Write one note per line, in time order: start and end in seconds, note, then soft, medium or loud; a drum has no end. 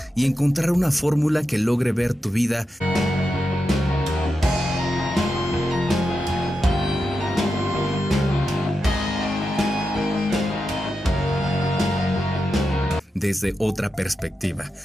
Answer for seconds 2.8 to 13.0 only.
2.80 2.94 F#3 loud
2.80 2.94 C#4 medium
2.80 4.39 C#4 medium
2.80 2.96 F#4 medium
2.80 6.59 G#4 medium
2.80 2.97 A#4 medium
2.80 4.39 A#4 medium
2.80 2.94 C#5 loud
2.80 4.02 F#5 loud
2.95 3.26 F#1 medium
2.95 3.32 F#3 loud
2.95 3.16 C#4 loud
2.95 3.15 F#4 loud
2.95 3.13 A#4 loud
2.95 snare medium
2.95 ride medium
3.15 3.33 C#4 medium
3.15 3.34 F#4 medium
3.15 3.34 A#4 medium
3.32 3.62 F#1 medium
3.32 3.88 F#3 medium
3.32 3.52 C#4 medium
3.32 3.52 F#4 medium
3.32 3.69 A#4 medium
3.32 3.52 A#4 medium
3.53 muted distorted electric guitar stroke soft
3.68 3.99 C#2 medium
3.68 4.42 C5 medium
3.68 snare medium
3.68 ride medium
3.88 4.26 C#4 medium
3.88 4.25 F#4 medium
3.88 4.24 A#4 medium
4.06 4.37 D#2 medium
4.06 ride medium
4.25 muted distorted electric guitar stroke soft
4.42 5.03 F1 loud
4.42 5.17 F3 loud
4.42 5.00 C4 medium
4.42 6.61 D#4 medium
4.42 4.99 F4 loud
4.42 4.97 G#4 loud
4.42 5.16 D#5 medium
4.42 4.80 G#5 loud
4.42 kick loud
4.42 crash loud
4.78 5.17 A#5 loud
4.98 5.17 C4 medium
4.98 5.18 F4 medium
4.98 5.18 G#4 medium
5.15 5.47 F1 medium
5.15 5.53 F3 loud
5.15 5.38 C4 medium
5.15 5.35 F4 loud
5.15 5.34 G#4 loud
5.15 5.73 C6 loud
5.15 snare loud
5.15 ride medium
5.35 5.55 C4 medium
5.35 5.55 F4 medium
5.35 5.55 G#4 medium
5.52 5.83 F1 medium
5.52 6.09 F3 medium
5.52 5.74 C4 medium
5.52 5.89 A#4 medium
5.56 5.73 F4 medium
5.56 5.72 G#4 medium
5.71 5.91 A#5 loud
5.71 muted distorted electric guitar stroke medium
5.89 6.20 F1 medium
5.89 6.63 C5 loud
5.89 6.63 G#5 loud
5.89 snare medium
5.89 ride medium
6.09 6.47 C4 medium
6.09 6.46 F4 medium
6.09 6.46 G#4 medium
6.27 6.58 F1 medium
6.27 ride medium
6.47 muted distorted electric guitar stroke medium
6.62 6.94 G1 medium
6.62 7.37 G3 medium
6.62 8.81 F4 medium
6.62 7.37 F5 loud
6.62 7.22 G5 loud
6.62 kick loud
6.62 ride medium
6.66 7.22 C4 loud
6.66 7.19 F4 medium
6.66 7.19 G4 loud
7.00 7.31 G1 medium
7.19 7.38 C4 medium
7.19 7.38 F4 medium
7.19 7.39 G4 medium
7.19 7.40 A#5 loud
7.37 7.68 G1 loud
7.37 7.72 G3 loud
7.37 7.57 C4 loud
7.37 7.56 F4 loud
7.37 7.55 G4 loud
7.37 8.48 C6 loud
7.37 snare loud
7.37 ride medium
7.56 7.73 C4 medium
7.56 7.74 F4 medium
7.56 7.75 G4 medium
7.73 8.04 G1 medium
7.73 8.29 G3 medium
7.73 7.93 C4 medium
7.73 7.92 F4 medium
7.73 7.92 G4 medium
7.73 8.11 A#4 medium
7.93 muted distorted electric guitar stroke medium
8.10 8.41 C#2 medium
8.10 8.84 C5 medium
8.10 snare medium
8.10 ride medium
8.29 8.66 C4 medium
8.29 8.66 F4 medium
8.29 8.66 G4 medium
8.47 8.78 G1 loud
8.47 ride medium
8.67 muted distorted electric guitar stroke soft
8.82 9.46 G#1 loud
8.82 9.57 G#3 medium
8.82 9.42 C4 medium
8.82 9.40 D#4 medium
8.82 11.02 G#4 medium
8.82 9.22 D#5 loud
8.82 9.58 D#5 medium
8.82 kick loud
8.82 crash loud
8.87 9.39 G#4 loud
9.21 9.58 G5 loud
9.40 9.59 C4 medium
9.40 9.59 D#4 medium
9.40 9.60 G#4 medium
9.57 9.89 G#1 medium
9.57 9.93 G#3 loud
9.57 9.78 C4 loud
9.57 9.77 D#4 loud
9.57 9.96 G#5 loud
9.57 snare medium
9.57 ride medium
9.61 9.76 G#4 loud
9.77 9.94 C4 medium
9.77 9.95 D#4 medium
9.77 9.96 G#4 medium
9.94 10.26 G#1 loud
9.94 10.50 G#3 medium
9.94 10.14 C4 medium
9.94 10.13 D#4 loud
9.94 10.12 G#4 medium
9.94 10.32 A#4 medium
9.94 10.33 G5 loud
10.14 muted distorted electric guitar stroke medium
10.31 10.63 G#1 medium
10.31 11.05 C5 medium
10.31 10.71 F5 loud
10.31 snare loud
10.31 ride medium
10.50 10.87 C4 medium
10.50 10.86 D#4 medium
10.50 10.86 G#4 medium
10.69 11.00 G#1 medium
10.69 11.05 D#5 medium
10.69 ride medium
10.87 muted distorted electric guitar stroke medium
11.05 11.36 F#1 loud
11.05 11.78 F#3 medium
11.05 11.63 C#4 loud
11.05 11.61 F#4 loud
11.05 13.00 G#4 medium
11.05 11.60 A#4 medium
11.05 11.79 C#5 loud
11.05 12.86 F5 loud
11.05 kick loud
11.05 ride medium
11.43 11.73 F#1 loud
11.61 11.79 C#4 medium
11.61 11.79 F#4 medium
11.61 11.80 A#4 medium
11.79 12.10 F#1 medium
11.79 12.15 F#3 loud
11.79 11.99 C#4 loud
11.79 11.98 F#4 loud
11.79 11.96 A#4 loud
11.79 snare medium
11.79 ride medium
11.98 12.16 C#4 medium
11.98 12.17 F#4 medium
11.98 12.17 A#4 medium
12.16 12.47 F#1 medium
12.16 12.71 F#3 medium
12.16 12.35 C#4 medium
12.16 12.35 F#4 medium
12.16 12.53 A#4 medium
12.16 12.35 A#4 medium
12.36 muted distorted electric guitar stroke medium
12.52 12.84 C#2 medium
12.52 13.00 C5 medium
12.52 snare medium
12.52 ride medium
12.71 13.00 C#4 medium
12.71 13.00 F#4 medium
12.71 13.00 A#4 medium
12.90 13.00 D#2 loud
12.90 ride medium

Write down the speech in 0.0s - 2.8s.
y encontrar una fórmula que logre ver tu vida